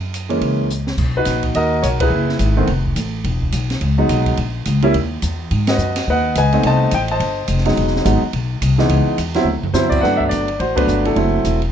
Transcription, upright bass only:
0.00 0.39 F#2 medium
0.41 0.95 C#2 medium
0.98 1.25 B1 medium
1.26 1.53 A#1 medium
1.54 1.82 D#2 medium
1.84 2.09 B1 medium
2.10 2.38 F#1 medium
2.39 2.67 G#1 medium
2.68 2.95 F1 medium
2.96 3.23 A1 medium
3.24 3.51 E1 medium
3.53 3.80 B1 medium
3.81 4.08 C#2 medium
4.09 4.36 B1 medium
4.38 4.65 A#1 medium
4.66 4.93 C#2 medium
4.94 5.21 D#2 medium
5.23 5.50 E2 medium
5.51 5.77 G#2 medium
5.78 6.05 F#2 medium
6.07 6.34 D#2 medium
6.36 6.63 C#2 medium
6.63 6.91 C2 medium
6.92 7.19 A1 medium
7.20 7.47 G1 medium
7.48 7.75 F1 medium
7.77 8.04 E1 medium
8.05 8.21 G#1 medium
8.22 muted upright bass stroke soft
8.33 8.60 B1 medium
8.61 8.89 C2 medium
8.89 9.05 C#2 medium
9.07 muted upright bass stroke soft
9.18 9.44 E2 medium
9.44 9.61 D2 medium
9.63 muted upright bass stroke soft
9.73 10.01 F#2 medium
10.03 10.30 G2 medium
10.31 10.59 G1 medium
10.60 10.87 A1 medium
10.87 11.15 G1 medium
11.16 11.44 F#1 medium
11.45 11.71 E1 medium

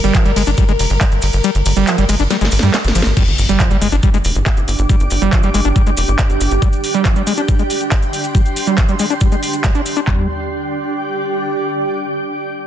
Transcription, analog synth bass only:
0.04 0.11 G1 medium
0.25 0.33 G1 medium
0.36 0.44 G1 loud
0.47 0.55 G1 medium
0.69 0.76 G1 medium
0.79 0.87 F1 loud
0.90 0.98 G1 loud
1.12 1.19 G1 medium
1.23 1.30 G1 loud
1.33 1.41 G1 medium
1.55 1.63 G1 medium
1.66 1.73 G1 loud
1.77 1.84 G1 medium
1.98 2.06 G1 medium
2.09 2.17 G1 loud
2.20 2.27 G1 medium
2.41 2.49 G1 medium
2.52 2.60 G#1 loud
2.63 2.71 G2 loud
2.84 2.92 G1 medium
2.95 3.03 G1 loud
3.06 3.14 G#1 loud
3.28 3.35 G1 medium
3.38 3.46 G1 loud
3.49 3.57 G1 medium
3.71 3.78 G1 medium
3.82 3.89 G1 loud
3.92 4.00 G1 medium
4.14 4.22 G1 medium
4.25 4.32 F1 loud
4.36 4.43 G1 medium
4.57 4.65 G1 medium
4.68 4.76 G1 loud
4.79 4.86 G1 medium
5.00 5.08 G1 medium
5.11 5.19 G1 loud
5.22 5.29 G1 medium
5.43 5.51 G1 medium
5.54 5.62 G1 loud
5.65 5.73 G1 medium
5.87 5.94 G1 medium
5.97 6.05 F1 loud
6.08 6.16 G1 medium
6.30 6.37 G1 medium
6.41 6.48 G1 loud
6.51 6.59 G1 medium
10.07 10.28 G1 loud

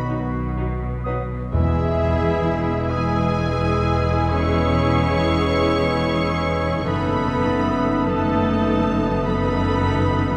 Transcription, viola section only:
0.09 0.17 D#4 soft
0.09 0.17 F#4 soft
0.57 0.65 D#4 soft
0.57 0.65 F#4 soft
1.06 1.15 D#4 soft
1.06 1.14 F#4 soft
1.54 2.86 E4 medium
1.54 2.86 G#4 medium
2.90 6.81 E4 medium
2.90 6.81 G#4 medium
6.84 8.05 D#4 medium
6.84 8.04 A4 medium
8.06 9.23 D#4 medium
8.06 9.23 A4 medium
9.25 10.37 D#4 medium
9.25 10.37 A4 medium

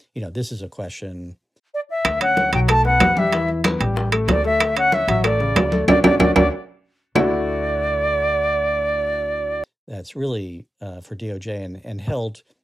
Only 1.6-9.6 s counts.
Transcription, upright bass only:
2.05 2.49 D2 medium
2.53 2.97 B1 medium
3.01 3.75 E2 medium
3.80 4.25 A1 medium
4.28 5.02 D2 medium
5.08 5.52 A1 medium
5.56 5.86 D2 medium
5.88 6.00 D2 loud
6.04 6.16 D2 medium
6.19 6.32 D2 medium
6.36 6.48 D2 medium
7.15 9.64 D2 medium

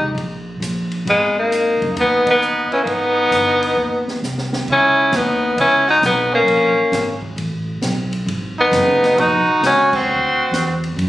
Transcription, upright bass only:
0.01 0.14 C#2 medium
0.15 0.57 A#1 medium
0.60 1.03 A#1 medium
1.05 1.77 G#1 medium
1.81 1.95 F#1 medium
1.96 2.67 D#2 medium
2.71 muted upright bass stroke soft
2.85 3.28 G#1 medium
3.31 3.73 G1 medium
3.76 4.19 D#2 medium
4.22 4.64 C2 medium
4.67 5.11 C#2 medium
5.12 5.56 D#2 loud
5.57 6.01 C#2 medium
6.02 6.46 B1 medium
6.46 6.75 A#1 medium
6.77 muted upright bass stroke soft
6.92 7.36 G#1 loud
7.36 7.81 A1 medium
7.81 8.25 B1 medium
8.26 8.71 G#1 medium
8.72 9.15 F#1 loud
9.16 9.45 A#1 medium
9.45 muted upright bass stroke soft
9.61 10.05 C#2 medium
10.06 10.50 D2 medium
10.51 10.95 E2 medium
10.96 11.09 F#2 medium

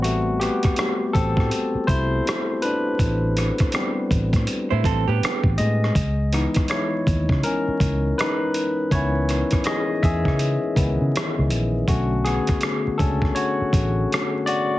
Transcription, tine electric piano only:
0.00 0.73 G3 medium
0.00 0.40 B3 soft
0.00 0.74 C4 medium
0.00 0.41 F#4 medium
0.05 0.38 A3 medium
0.40 1.11 B3 medium
0.40 1.16 G4 medium
1.13 1.85 C4 medium
1.13 1.90 A4 medium
1.87 2.59 E4 medium
1.87 2.64 C5 loud
2.62 3.33 D4 medium
2.62 3.32 B4 medium
3.73 4.81 G3 medium
3.73 4.81 B3 soft
3.73 4.81 C4 medium
5.58 6.66 G#3 medium
5.58 6.73 D#5 medium
6.33 6.85 E3 medium
6.33 6.86 B3 soft
6.33 6.86 D#4 medium
6.70 7.41 E4 medium
6.70 7.40 C#5 medium
7.44 8.15 C#4 medium
7.44 8.20 A#4 medium
8.18 8.89 D#4 medium
8.18 8.94 B4 medium
8.92 10.76 E3 medium
8.92 10.76 B3 soft
8.92 11.85 C#4 medium
8.92 9.63 E4 medium
8.92 9.68 C#5 medium
9.66 10.01 G#4 medium
9.66 10.04 D#5 loud
10.03 11.48 G#4 medium
10.03 11.47 E5 medium
10.77 11.11 D#3 medium
10.77 11.11 E3 soft
10.77 11.11 B3 soft
11.88 12.41 D3 medium
11.88 12.23 A3 medium
11.88 12.41 C#4 medium
11.88 12.26 F#4 medium
12.24 12.96 B3 medium
12.24 13.01 G#4 medium
12.98 13.33 A3 soft
12.98 13.34 C#4 medium
12.98 13.32 D4 soft
12.98 13.37 A4 medium
13.35 14.07 F#4 medium
13.35 14.06 C#5 medium
14.46 14.79 F#4 medium
14.46 14.79 D5 loud

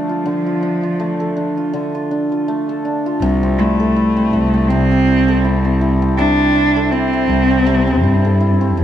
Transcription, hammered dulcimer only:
0.00 0.24 D3 medium
0.00 0.99 A3 medium
0.00 0.92 C4 medium
0.00 0.62 D4 medium
0.00 1.20 A4 medium
0.09 0.46 F4 medium
0.26 1.72 D3 medium
0.46 0.83 F4 medium
0.62 1.36 D4 medium
0.83 1.57 F4 medium
1.00 2.48 A3 medium
1.20 2.69 A4 medium
1.37 2.11 D4 medium
1.57 1.94 F4 medium
1.73 3.27 D3 medium
1.95 2.31 F4 medium
2.11 2.85 D4 medium
2.32 3.06 F4 medium
2.48 8.84 A3 medium
2.69 3.79 A4 medium
2.85 6.58 D4 medium
3.06 3.65 F4 medium
3.22 4.69 C3 medium
3.43 4.16 C4 medium
3.59 3.96 E4 medium
3.80 5.28 A4 medium
3.96 4.33 E4 medium
4.17 4.53 C4 medium
4.33 5.07 E4 medium
4.54 4.91 C4 medium
4.70 6.17 C3 medium
4.91 5.64 C4 medium
5.08 5.44 E4 medium
5.28 6.76 A4 medium
5.44 5.81 E4 medium
5.65 6.02 C4 medium
5.81 6.55 E4 medium
6.02 6.39 C4 medium
6.19 7.65 C3 medium
6.39 7.13 C4 medium
6.55 6.92 E4 medium
6.76 8.24 A4 medium
6.92 7.29 E4 medium
7.13 7.50 C4 medium
7.30 8.03 E4 medium
7.50 7.87 C4 medium
7.67 8.84 C3 medium
7.87 8.60 C4 medium
8.03 8.40 E4 medium
8.25 8.84 A4 medium
8.40 8.77 E4 medium
8.61 8.84 C4 medium
8.77 8.84 E4 medium

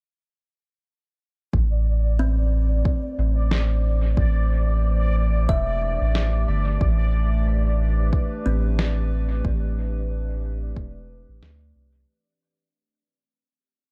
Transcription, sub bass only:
1.53 2.83 A1 loud
3.18 4.14 A1 medium
4.17 5.46 A1 loud
5.49 5.97 E1 medium
6.01 6.45 A1 medium
6.48 6.78 G1 medium
6.81 8.10 A1 loud
8.46 9.42 A1 medium
9.45 10.74 A1 loud
10.76 11.25 E1 medium
11.29 11.42 A1 medium
11.42 11.72 D2 medium
11.75 12.05 C2 medium

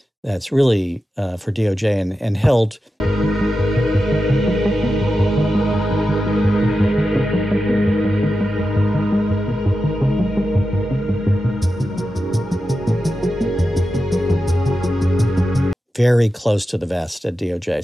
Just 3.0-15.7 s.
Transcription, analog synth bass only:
3.05 3.20 G#2 medium
3.23 3.33 D#3 medium
3.41 3.51 G#3 medium
3.58 3.73 G#2 medium
3.76 3.86 B2 medium
3.94 4.00 G#2 loud
4.12 4.22 D#3 medium
4.30 4.45 C#3 loud
4.48 4.63 F#3 medium
4.65 4.72 G#3 loud
4.83 4.98 B3 medium
5.01 5.16 G#2 medium
5.19 5.34 G#2 loud
5.37 5.52 D#3 loud
5.55 5.61 G#3 medium
5.73 5.79 G#2 medium
5.91 6.06 G#2 medium
6.09 6.19 D#3 medium
6.26 6.36 G#3 medium
6.44 6.59 G#2 medium
6.62 6.72 B2 medium
6.80 6.86 G#2 loud
6.98 7.08 D#3 medium
7.16 7.31 C#3 loud
7.33 7.48 F#3 medium
7.51 7.57 G#3 loud
7.69 7.84 B3 medium
7.87 8.02 G#2 medium
8.05 8.20 G#2 loud
8.23 8.38 D#3 medium
8.41 8.47 G#3 medium
8.59 8.65 G#2 medium
8.76 8.91 G#2 medium
8.94 9.04 D#3 medium
9.12 9.22 G#3 medium
9.30 9.45 G#2 medium
9.48 9.58 B2 medium
9.66 9.72 G#2 loud
9.84 9.94 D#3 medium
10.01 10.16 C#3 loud
10.19 10.34 F#3 medium
10.37 10.43 G#3 loud
10.55 10.61 G#2 loud
10.73 10.83 G#2 medium
10.91 11.06 C#3 medium
11.09 11.19 G#2 medium
11.27 11.36 G#2 loud
11.44 11.59 B2 medium
11.62 11.77 F#2 medium
11.80 11.90 C#3 medium
11.98 12.08 F#3 medium
12.15 12.31 F#2 medium
12.33 12.43 A#2 medium
12.51 12.57 F#2 loud
12.69 12.79 C#3 medium
12.87 13.02 A#2 loud
13.05 13.20 E3 medium
13.23 13.29 F#3 loud
13.40 13.56 A#3 medium
13.58 13.73 F#2 medium
13.76 13.91 F#2 loud
13.94 14.09 C#3 medium
14.12 14.18 F#3 medium
14.30 14.36 F#2 medium
14.48 14.63 F#2 medium
14.66 14.76 C#3 medium
14.83 14.93 F#3 medium
15.01 15.16 F#2 medium
15.19 15.29 A#2 medium
15.37 15.43 F#2 loud
15.55 15.65 C#3 medium

